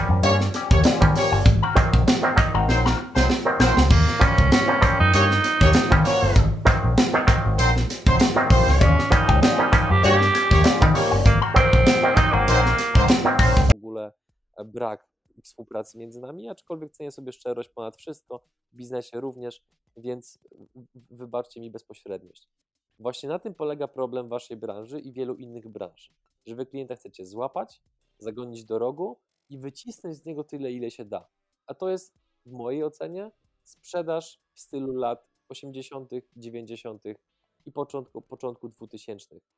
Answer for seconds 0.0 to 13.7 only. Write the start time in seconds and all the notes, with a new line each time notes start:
Already playing: F3 G3 A#3 C#4
0.09 F#2, muted clean electric guitar stroke
0.22 G2 G3 A#3 C#4 F4 G4 C#5, closed hi-hat
0.40 muted clean electric guitar stroke, snare
0.54 G3 C#4 G4, snare, closed hi-hat
0.71 D#2 A#3 C#4 G4 C#5, kick
0.84 G3 C#4 F4, snare, closed hi-hat
1.00 D#3 F3 G3 A#3 C#4, kick
1.15 A#3 C#4 G4 C#5, muted clean electric guitar stroke, snare, open hi-hat
1.32 G1 G3 C#4 F4
1.46 G#1, muted clean electric guitar stroke, kick, closed hi-hat
1.63 C4 F#4 A#4
1.75 D#3 F#3 A#3 C4, muted clean electric guitar stroke, kick, closed hi-hat
1.93 A#1, muted clean electric guitar stroke, kick
2.07 muted clean electric guitar stroke, snare, closed hi-hat
2.23 D#3 F#3 A#3 C4, muted clean electric guitar stroke
2.36 D#3 F#3 A#3 D#4, muted fingered electric bass stroke, kick, closed hi-hat
2.54 G#1 C4 F#4 A#4
2.68 A#1 F#3 C4 D#4 C5, muted clean electric guitar stroke, snare
2.85 C4 F#4 A#4, snare
2.98 muted clean electric guitar stroke
3.15 C2 F#3 C4 D#4 C5, muted clean electric guitar stroke, snare
3.30 snare
3.45 D#3 F#3 A#3 C4, muted clean electric guitar stroke
3.59 A#1 F#3 C4 D#4 F#4 A#4 C5, snare
3.77 C#2, muted clean electric guitar stroke, snare
3.90 D#2 A#3, kick, crash
4.08 snare
4.20 F3 G3 A#3 C#4, kick, closed hi-hat
4.38 C#2, kick
4.52 C#4, snare, closed hi-hat
4.68 F3 G3 A#3 C#4
4.81 F3 G3 A#3 C4, muted fingered electric bass stroke, kick, closed hi-hat
5.00 F#2 D#4
5.13 G2 A#3 C#4 D#4 G4 C#5, closed hi-hat
5.31 snare
5.44 snare, closed hi-hat
5.60 D#2 A#3 C#4 G4 C#5, kick, snare
5.73 snare, closed hi-hat
5.90 D#3 F3 G3 A#3 C#4, kick
6.05 A#3 C#4 F#4 C#5, snare, open hi-hat
6.22 G1
6.36 G#1, kick, closed hi-hat
6.65 D#3 F#3 A#3 C4, kick, closed hi-hat
6.84 A#1
6.98 snare, closed hi-hat
7.13 D#3 F#3 A#3 D#4
7.27 D#3 F#3 A#3 C4, muted fingered electric bass stroke, kick, closed hi-hat
7.46 G#1
7.59 A#1 F#3 C4 D#4 C5, closed hi-hat
7.76 snare
7.90 snare, closed hi-hat
8.06 C2 F#3 C4 D#4 C5, kick
8.20 snare, closed hi-hat
8.36 D#3 F#3 A#3 C4
8.50 A#1 G3 C4 F4 C5, kick, open hi-hat
8.68 C#2, snare
8.80 D#2 G3 C#4 F4, kick, closed hi-hat
8.98 muted clean electric guitar stroke, snare
9.11 F3 G3 A#3 C#4 D#4, muted clean electric guitar stroke, kick, closed hi-hat
9.28 C#2 G3 C#4 G4, kick
9.41 G3 C#4 D#4 F4, snare, closed hi-hat
9.58 F3 G3 A#3 C#4
9.72 F3 G3 A#3 C#4, muted clean electric guitar stroke, muted fingered electric bass stroke, kick, closed hi-hat
9.90 F#2 G4, muted clean electric guitar stroke
10.03 G2 G3 A#3 C#4 F4 G4 C#5, closed hi-hat
10.20 muted clean electric guitar stroke, snare
10.33 G3 C#4 G4, snare, closed hi-hat
10.51 D#2 A#3 C#4 G4 C#5, muted clean electric guitar stroke, kick, snare
10.64 G3 C#4 F4, snare, closed hi-hat
10.81 D#3 F3 G3 A#3 D#4, kick
10.94 A#3 C#4 G4 C#5, muted clean electric guitar stroke, snare, open hi-hat
11.11 G1 G3 C#4 F4
11.25 G#1 A#3, muted clean electric guitar stroke, kick, closed hi-hat
11.42 C4 F#4 A#4
11.54 D#3 F#3 A#3 C4, kick, closed hi-hat
11.73 A#1, muted clean electric guitar stroke, kick
11.86 muted clean electric guitar stroke, snare, closed hi-hat
12.02 D#3 F#3 A#3 C4, muted clean electric guitar stroke
12.15 D#3 F#3 A#3 C4 D#4, muted fingered electric bass stroke, kick, closed hi-hat
12.33 G#1 A#3 C4 F#4 A#4
12.47 A#1 F#3 C4 D#4 F#4 A#4 C5, closed hi-hat
12.66 snare
12.77 muted clean electric guitar stroke, snare, closed hi-hat
12.94 C2 F#3 C4 D#4 C5, muted clean electric guitar stroke, kick
13.08 snare, closed hi-hat
13.25 D#3 F#3 A#3 C4, muted clean electric guitar stroke
13.38 A#1 F#3 C4 D#4 F#4 A#4 C5, kick, open hi-hat
13.55 C#2, muted clean electric guitar stroke, kick, snare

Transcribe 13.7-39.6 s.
ogóle e, brak współpracy między nami, aczkolwiek cenię sobie szczerość ponad wszystko, w biznesie również, więc wybaczcie mi bezpośredniość. Właśnie na tym polega problem waszej branży i wielu innych branż, że wy klienta chcecie złapać, zagonić do rogu i wycisnąć z niego tyle, ile się da. A to jest w mojej ocenie sprzedaż w stylu lat 80., 90., i początku, początku 2000.